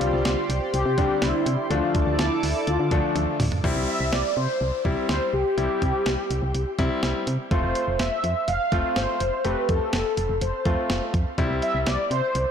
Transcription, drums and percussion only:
0.01 closed hi-hat medium
0.25 snare loud
0.25 closed hi-hat medium
0.50 closed hi-hat medium
0.74 closed hi-hat medium
0.98 kick medium
0.98 closed hi-hat medium
1.22 snare loud
1.22 closed hi-hat medium
1.46 closed hi-hat medium
1.71 closed hi-hat medium
1.95 kick medium
1.95 closed hi-hat medium
2.19 snare loud
2.19 closed hi-hat medium
2.43 open hi-hat medium
2.67 closed hi-hat medium
2.91 kick medium
2.91 closed hi-hat medium
3.16 closed hi-hat medium
3.16 high tom medium
3.40 mid tom loud
3.40 open hi-hat medium
3.52 floor tom medium
3.64 kick loud
4.13 snare loud
4.85 kick medium
5.09 snare loud
5.58 closed hi-hat medium
5.82 kick medium
5.82 closed hi-hat medium
6.06 snare loud
6.06 closed hi-hat medium
6.31 closed hi-hat medium
6.55 closed hi-hat medium
6.79 kick medium
6.79 closed hi-hat medium
7.03 snare loud
7.03 closed hi-hat medium
7.27 closed hi-hat medium
7.51 kick loud
7.51 closed hi-hat medium
7.75 closed hi-hat medium
7.99 snare loud
7.99 closed hi-hat medium
8.24 closed hi-hat medium
8.48 closed hi-hat medium
8.72 kick medium
8.72 closed hi-hat medium
8.96 snare loud
8.96 closed hi-hat medium
9.20 closed hi-hat medium
9.45 closed hi-hat medium
9.69 kick medium
9.69 closed hi-hat medium
9.93 snare loud
9.93 closed hi-hat medium
10.17 closed hi-hat medium
10.41 closed hi-hat medium
10.65 kick medium
10.65 closed hi-hat medium
10.90 snare loud
10.90 closed hi-hat medium
11.14 kick medium
11.14 closed hi-hat medium
11.38 kick loud
11.38 closed hi-hat medium
11.62 closed hi-hat medium
11.86 snare loud
11.86 closed hi-hat medium
12.11 closed hi-hat medium
12.35 closed hi-hat medium

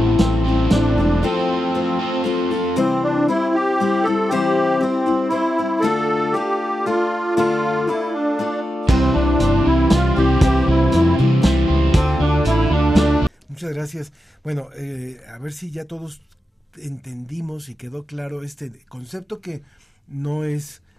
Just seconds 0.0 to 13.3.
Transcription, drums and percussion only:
0.18 snare medium
0.18 closed hi-hat medium
0.70 snare medium
0.70 closed hi-hat medium
8.89 kick loud
8.89 crash loud
9.40 closed hi-hat medium
9.90 snare medium
9.90 closed hi-hat medium
10.41 kick loud
10.41 closed hi-hat medium
10.92 closed hi-hat medium
11.43 snare medium
11.43 closed hi-hat medium
11.94 kick loud
11.94 closed hi-hat medium
12.45 closed hi-hat medium
12.96 snare medium
12.96 closed hi-hat medium

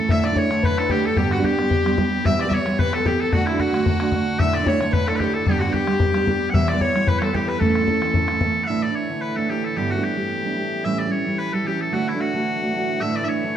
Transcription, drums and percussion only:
0.09 bodhran medium
0.24 bodhran medium
0.36 bodhran medium
0.51 bodhran medium
0.63 bodhran medium
0.78 bodhran medium
0.84 bodhran soft
0.90 bodhran medium
1.16 bodhran medium
1.31 bodhran medium
1.44 bodhran medium
1.59 bodhran medium
1.71 bodhran medium
1.86 bodhran medium
1.92 bodhran soft
1.98 bodhran medium
2.25 bodhran medium
2.40 bodhran medium
2.51 bodhran medium
2.66 bodhran medium
2.79 bodhran medium
2.93 bodhran medium
2.99 bodhran soft
3.06 bodhran medium
3.33 bodhran medium
3.47 bodhran medium
3.60 bodhran medium
3.74 bodhran medium
3.86 bodhran medium
4.00 bodhran medium
4.07 bodhran soft
4.12 bodhran medium
4.39 bodhran medium
4.53 bodhran medium
4.66 bodhran medium
4.81 bodhran medium
4.93 bodhran medium
5.08 bodhran medium
5.15 bodhran soft
5.20 bodhran medium
5.46 bodhran medium
5.61 bodhran medium
5.74 bodhran medium
5.87 bodhran medium
6.00 bodhran medium
6.14 bodhran medium
6.21 bodhran soft
6.27 bodhran medium
6.54 bodhran medium
6.68 bodhran medium
6.81 bodhran medium
6.96 bodhran medium
7.07 bodhran medium
7.22 bodhran medium
7.35 bodhran medium
7.61 bodhran medium
7.75 bodhran medium
7.88 bodhran medium
8.02 bodhran medium
8.14 bodhran medium
8.28 bodhran medium
8.35 bodhran soft
8.41 bodhran medium

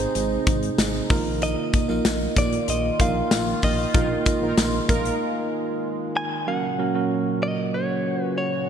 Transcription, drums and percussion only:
0.00 closed hi-hat medium
0.15 closed hi-hat medium
0.15 tambourine soft
0.47 kick loud
0.47 closed hi-hat medium
0.47 tambourine soft
0.63 closed hi-hat soft
0.78 snare loud
0.78 closed hi-hat medium
0.78 tambourine medium
1.10 kick loud
1.10 open hi-hat medium
1.10 tambourine soft
1.42 closed hi-hat medium
1.42 tambourine soft
1.73 kick medium
1.73 closed hi-hat medium
1.73 tambourine medium
1.89 tambourine soft
2.05 snare loud
2.05 closed hi-hat medium
2.05 tambourine medium
2.36 kick medium
2.36 closed hi-hat medium
2.36 tambourine soft
2.53 closed hi-hat medium
2.68 closed hi-hat medium
2.68 tambourine soft
2.99 kick medium
2.99 closed hi-hat medium
2.99 tambourine soft
3.31 snare loud
3.31 closed hi-hat medium
3.31 tambourine medium
3.62 kick medium
3.62 open hi-hat medium
3.62 tambourine soft
3.79 tambourine soft
3.94 kick loud
3.94 closed hi-hat medium
3.94 tambourine soft
4.26 kick medium
4.26 closed hi-hat medium
4.26 tambourine medium
4.57 snare loud
4.57 closed hi-hat medium
4.57 tambourine medium
4.89 kick medium
4.89 closed hi-hat medium
4.89 tambourine soft
5.05 closed hi-hat medium

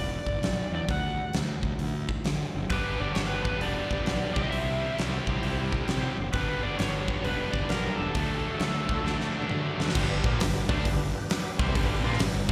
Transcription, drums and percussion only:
0.26 kick medium
0.43 snare loud
0.43 open hi-hat soft
0.89 kick loud
0.89 open hi-hat soft
1.33 snare loud
1.33 open hi-hat soft
1.63 kick medium
1.79 open hi-hat soft
2.09 kick medium
2.24 snare loud
2.24 open hi-hat soft
2.70 kick loud
2.70 open hi-hat soft
3.15 snare loud
3.15 open hi-hat soft
3.45 kick medium
3.61 open hi-hat soft
3.91 kick medium
4.06 snare loud
4.06 open hi-hat soft
4.36 kick loud
4.52 open hi-hat soft
4.99 snare loud
4.99 open hi-hat soft
5.27 kick medium
5.43 open hi-hat soft
5.72 kick medium
5.88 snare medium
5.88 open hi-hat soft
6.33 kick loud
6.33 open hi-hat soft
6.79 snare loud
6.79 open hi-hat soft
7.08 kick medium
7.24 open hi-hat soft
7.54 kick medium
7.69 snare medium
7.69 open hi-hat soft
8.15 kick loud
8.15 open hi-hat soft
8.60 snare loud
8.60 open hi-hat soft
8.89 kick medium
9.06 snare soft
9.21 snare soft
9.42 mid tom medium
9.49 mid tom medium
9.80 snare medium
9.89 snare medium
9.95 kick loud
9.95 crash loud
10.24 kick loud
10.40 snare loud
10.40 open hi-hat medium
10.69 kick loud
10.85 kick medium
10.85 open hi-hat medium
11.30 snare loud
11.30 open hi-hat medium
11.59 kick loud
11.75 kick loud
11.75 open hi-hat medium
12.13 snare soft
12.19 snare loud
12.19 open hi-hat medium

